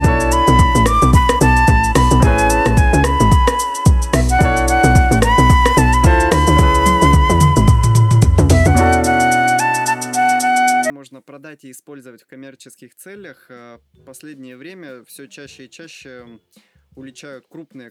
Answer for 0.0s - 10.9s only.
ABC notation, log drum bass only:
X:1
M:4/4
L:1/16
Q:"Swing 16ths" 1/4=110
K:Bdor
V:1 name="Log drum bass" clef=bass
B,,,3 B,,,2 A,,,2 B,,,3 B,,,2 A,,,2 B,,, B,,, | A,,,3 A,,,2 C,,2 G,,, z6 B,,,2 | B,,,3 B,,,2 A,,,2 B,,,3 B,,,2 D,,2 D,, D,, | C,,3 C,,2 E,,2 G,,, z4 z C,, B,,, C,, |
z16 |]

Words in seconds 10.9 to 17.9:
можно продать и использовать в коммерческих целях, э, в последнее время все чаще и чаще уличают крупные